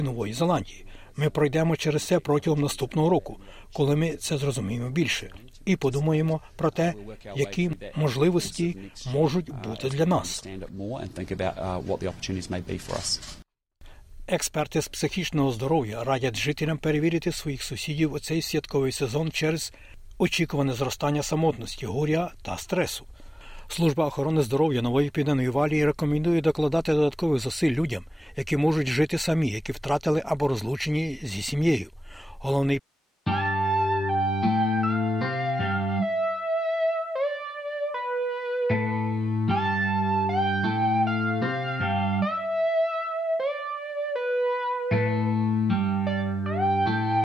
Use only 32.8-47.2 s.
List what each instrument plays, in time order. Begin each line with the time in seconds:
33.26 clean electric guitar G2 G3
33.31 analog synth lead A5
34.09 analog synth lead G5
34.43 clean electric guitar A2 A3
34.83 analog synth lead F5
35.21 clean electric guitar C3 C4
35.59 clean electric guitar G2 G3
36.02 analog synth lead E5
37.15 analog synth lead D5
37.94 analog synth lead B4
38.70 clean electric guitar A2 A3
39.48 clean electric guitar G2 G3, analog synth lead A5
40.29 analog synth lead G5
40.63 clean electric guitar A2 A3
41.07 analog synth lead F5
41.42 clean electric guitar C3 C4
41.80 clean electric guitar G2 G3
42.22 analog synth lead E5
43.40 analog synth lead D5
44.15 analog synth lead B4
44.91 clean electric guitar A2 A3
45.70 clean electric guitar G2 G3
46.07 analog synth lead D5
46.46 analog synth lead G5
46.86 clean electric guitar A2 A3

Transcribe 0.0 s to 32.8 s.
Нової Зеландії. Ми пройдемо через це протягом наступного року, коли ми це зрозуміємо більше, і подумаємо про те, які можливості можуть бути для нас. Експерти з психічного здоров'я радять жителям перевірити своїх сусідів у цей святковий сезон через очікуване зростання самотності, горя та стресу. Служба охорони здоров'я нової південної валії рекомендує докладати додаткових зусиль людям, які можуть жити самі, які втратили або розлучені зі сім'єю. Головний